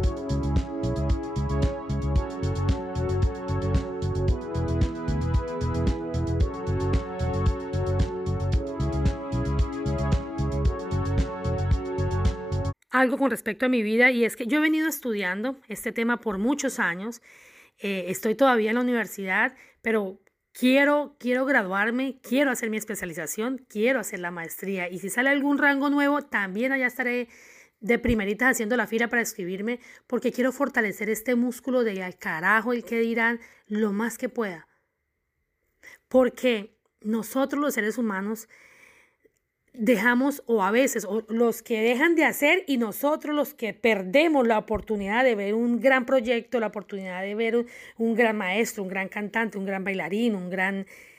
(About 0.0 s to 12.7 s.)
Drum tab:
HH |xxxxx-xxxxxxx-xx|xxxxx-xxxxxxx-xx|xxxxxxxxxxxxx-xx|xxxxx-xxxxxxx-xx|
SD |----o-------o---|----o-------o---|----o-------o---|----o-------o---|
BD |o---o---o---o---|o---o---o---o---|o---o-o-o---o---|o---o---o---o---|

HH |xxxxx-xxxxxxx-xx|xxxxx-xxxxxxx-xx|
SD |----o-------o---|----o-------o---|
BD |o---o---o---o---|o---o---o---o---|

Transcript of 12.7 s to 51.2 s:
algo con respecto a mi vida y es que yo he venido estudiando este tema por muchos años. Eh, estoy todavía en la universidad, pero quiero, quiero graduarme, quiero hacer mi especialización, quiero hacer la maestría. Y si sale algún rango nuevo, también allá estaré de primeritas haciendo la fila para escribirme, porque quiero fortalecer este músculo de al carajo el que dirán lo más que pueda. Porque nosotros los seres humanos dejamos, o a veces, o los que dejan de hacer y nosotros los que perdemos la oportunidad de ver un gran proyecto, la oportunidad de ver un, gran maestro, un gran cantante, un gran bailarín, un gran